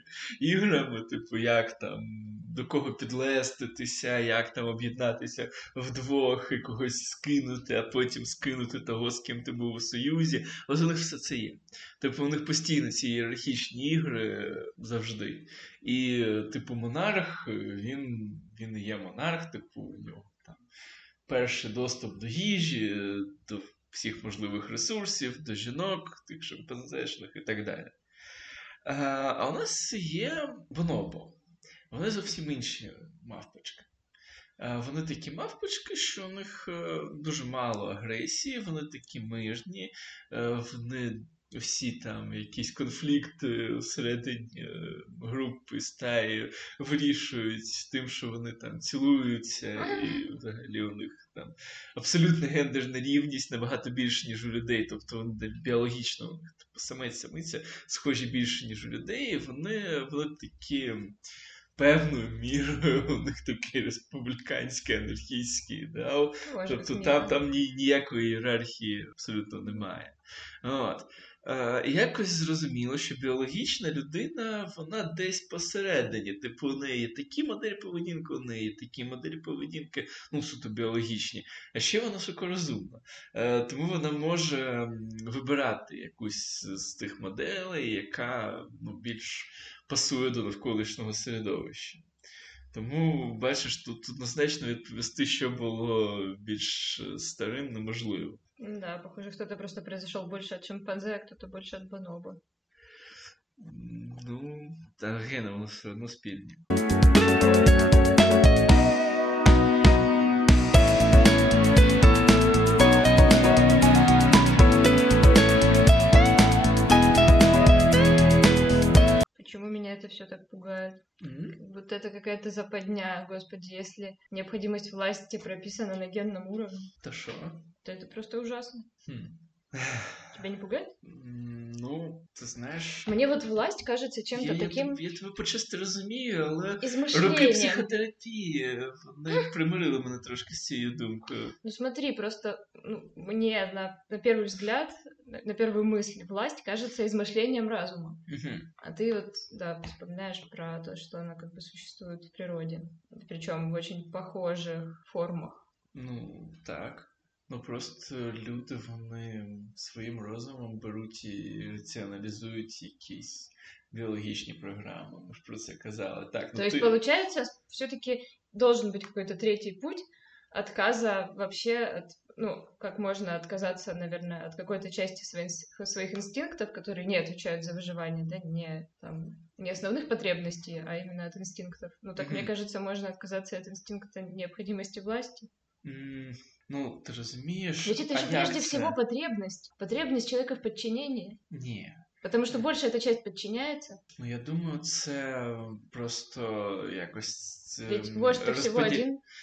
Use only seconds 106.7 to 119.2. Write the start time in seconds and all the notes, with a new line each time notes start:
Already playing: A3 C#4 F#4 C#5
106.77 closed hi-hat, shaker
106.90 F#2, closed hi-hat, shaker
107.03 kick, closed hi-hat, shaker
107.15 F#2 A4, snare, closed hi-hat, shaker
107.28 A3 C#4 F#4 A4, closed hi-hat, shaker
107.40 F#2 A3 C#4 F#4 C5, closed hi-hat, shaker
107.48 C#5
107.54 closed hi-hat, shaker
107.66 F#2 C#5, kick, closed hi-hat, shaker
107.79 closed hi-hat, shaker
107.92 F#2 A3 C#4 F#4 C#5, kick, closed hi-hat, shaker
108.05 closed hi-hat, shaker
108.18 F#2 E5, snare, closed hi-hat, shaker
108.30 A3 C#4 F#4 C#5, closed hi-hat, shaker
108.44 A1 D#5, kick, closed hi-hat, shaker
108.56 closed hi-hat, shaker
108.68 B1 B3 D#4 F#4 D#5, kick, snare, crash
109.46 B1 B3 D#4 F#4, kick, snare
109.84 B1 B3 D#4 F#4 D#5, kick, snare
110.49 B1, kick, snare, crash
110.74 A1 A2 E3 A3 B3 C#4 E4 A4 C#5 E5, kick, closed hi-hat, crash, shaker
110.87 closed hi-hat, shaker
111.00 A1, closed hi-hat, shaker
111.13 B3 E4 A4 C#5, kick, closed hi-hat, shaker
111.25 A1 A2 E3 A3 C#5, snare, closed hi-hat, tambourine, shaker
111.38 closed hi-hat, shaker
111.51 A1, closed hi-hat
111.64 closed hi-hat, shaker
111.75 A1 A2 B4, kick, closed hi-hat, shaker
111.79 E3 A3
111.90 closed hi-hat, shaker
112.02 A1 B3 E4 A4 C#5, kick, closed hi-hat
112.15 closed hi-hat, shaker
112.28 A1, snare, closed hi-hat, tambourine, shaker
112.41 closed hi-hat, shaker
112.54 A1, closed hi-hat
112.66 closed hi-hat, shaker
112.79 B1 B2 D#3 F#3 B3 C#4 D#4 F#4 C#5, closed hi-hat, shaker
112.92 closed hi-hat, shaker
113.05 B1 D#5, closed hi-hat, shaker
113.18 B3 D#4 F#4 C#5, kick, closed hi-hat, shaker
113.30 B1 B2 F#3 B3, snare, closed hi-hat, tambourine, shaker
113.43 B3 D#4 F#4 C#5, closed hi-hat, shaker
113.57 B1 F#5, closed hi-hat
113.69 closed hi-hat, shaker
113.82 B1 B2 F#3 B3 G#5, closed hi-hat, shaker
113.95 F#5, closed hi-hat, shaker
114.08 B1 F#5, closed hi-hat
114.21 closed hi-hat, shaker
114.33 B1 B5, snare, closed hi-hat, tambourine, shaker
114.46 closed hi-hat, shaker
114.59 A1 A2 E3 A3 B3 E4 A4 C#5, kick, closed hi-hat
114.72 closed hi-hat, shaker
114.85 B4, closed hi-hat, shaker
114.98 closed hi-hat, shaker
115.10 A1, closed hi-hat, shaker
115.23 B3 E4 A4 C#5, kick, closed hi-hat, shaker
115.36 A1 A2 E3 A3 C#5, snare, closed hi-hat, tambourine, shaker
115.49 closed hi-hat, shaker
115.62 A1, closed hi-hat
115.75 closed hi-hat, shaker
115.85 A1 A2 E3 E5, kick, closed hi-hat, shaker
115.93 A3
116.00 closed hi-hat, shaker
116.12 A1 B3 E4 A4 C#5 F#5, kick, closed hi-hat
116.26 closed hi-hat, shaker
116.38 A1, snare, closed hi-hat, tambourine, shaker
116.51 closed hi-hat, shaker
116.64 A1, closed hi-hat
116.77 closed hi-hat, shaker
116.89 E1 E2 B2 E3 B3 E4 G#4 D#5 G#5, closed hi-hat, shaker
117.02 closed hi-hat, shaker
117.15 E1 E5, closed hi-hat, shaker
117.28 B3 E4 G#4 D#5, kick, closed hi-hat, shaker
117.40 E1 E2 B2 E3, snare, closed hi-hat, tambourine, shaker
117.53 B3 E4 G#4 C#5, closed hi-hat, shaker
117.60 D#5
117.66 E1 E5, kick, closed hi-hat
117.80 closed hi-hat, shaker
117.91 E1 E2 C#5, closed hi-hat, shaker
117.95 B2 E3
118.05 closed hi-hat, shaker
118.18 E1, closed hi-hat
118.30 closed hi-hat, shaker
118.43 E1 B4, snare, closed hi-hat, tambourine, shaker
118.56 closed hi-hat, shaker
118.69 E1, open hi-hat
118.82 closed hi-hat, shaker
118.94 A1 A2 E3 A3 B3 C#4 E4 A4 C#5 E5, kick, closed hi-hat, shaker
119.08 closed hi-hat, shaker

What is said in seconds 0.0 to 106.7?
іграми, типу, як там до кого підлеститися, як там об'єднатися вдвох і когось скинути, а потім скинути того, з ким ти був у союзі. Ось у них все це є. Типу, у них постійно ці ієрархічні ігри завжди. І, е, типу, монарх, е, він, він і є монарх, типу, у нього там перший доступ до їжі, е, до всіх можливих ресурсів, до жінок, тих шимпанзешних і так далі. А, а у нас є бонобо. Вони зовсім інші мавпочки. Вони такі мавпочки, що у них е, дуже мало агресії, вони такі мижні, е, вони всі там якісь конфлікти всередині е, групи стаї вирішують тим, що вони там цілуються, і взагалі у них там абсолютна гендерна рівність набагато більше, ніж у людей. Тобто вони біологічно у них типу, самець самиця схожі більше, ніж у людей, і вони, вони такі. Певною мірою у них такий республіканський, анархійський ідеал. Боже, Тобто там, там ні, ніякої ієрархії абсолютно немає. От. Е, якось зрозуміло, що біологічна людина, вона десь посередині. Типу, у неї такі моделі поведінки, у неї такі моделі поведінки, ну, суто біологічні, а ще вона шокорозумна. Е, тому вона може вибирати якусь з тих моделей, яка ну, більш пасує до навколишнього середовища. Тому, бачиш, тут однозначно відповісти, що було більш старим, неможливо. Да, похоже, кто-то просто произошел больше от шимпанзе, а кто-то больше от бонобо. Ну, та гены у нас все равно спільні.